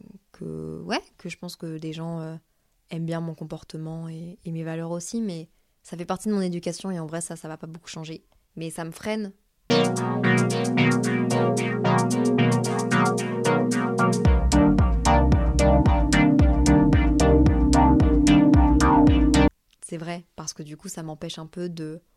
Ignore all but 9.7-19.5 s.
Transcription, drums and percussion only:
9.84 cabasa soft
9.96 cabasa soft
10.38 cabasa soft
10.50 cabasa soft
10.64 cabasa soft
10.91 cabasa soft
11.04 cabasa soft
11.30 cabasa soft
11.57 cabasa soft
11.98 cabasa soft
12.11 cabasa soft
12.25 cabasa soft
12.52 cabasa soft
12.64 cabasa soft
12.79 cabasa soft
12.91 cabasa soft
13.06 cabasa soft
13.18 cabasa soft
13.45 cabasa soft
13.71 cabasa soft
13.98 cabasa soft
14.13 cabasa soft
14.25 kick loud
14.52 closed hi-hat medium
14.79 kick loud
15.05 closed hi-hat medium
15.32 kick loud
15.59 closed hi-hat medium
15.86 kick loud
16.13 closed hi-hat medium
16.39 kick loud
16.66 closed hi-hat medium
16.93 kick loud
17.20 closed hi-hat medium
17.46 kick loud
17.73 closed hi-hat medium
18.00 kick loud
18.27 closed hi-hat medium
18.54 kick loud
18.80 closed hi-hat medium
19.07 kick loud
19.34 closed hi-hat medium

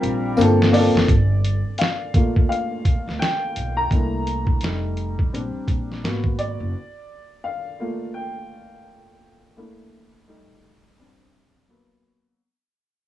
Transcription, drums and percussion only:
0.03 closed hi-hat medium
0.37 tambourine medium
0.41 closed hi-hat medium
0.62 snare medium
0.74 open hi-hat medium
0.97 snare medium
1.08 kick loud
1.08 closed hi-hat medium
1.44 closed hi-hat medium
1.78 snare medium
1.78 closed hi-hat medium
2.14 kick loud
2.14 closed hi-hat medium
2.36 kick medium
2.52 closed hi-hat medium
2.85 kick medium
2.85 closed hi-hat medium
3.09 snare soft
3.22 snare loud
3.22 closed hi-hat medium
3.56 closed hi-hat medium
3.91 kick loud
3.91 closed hi-hat medium
4.27 closed hi-hat medium
4.47 kick medium
4.61 snare medium
4.61 closed hi-hat medium
4.97 closed hi-hat medium
5.19 kick medium
5.35 closed hi-hat medium
5.68 kick medium
5.68 closed hi-hat medium
5.92 snare soft
6.05 snare loud
6.05 closed hi-hat medium
6.24 kick medium
6.39 closed hi-hat medium

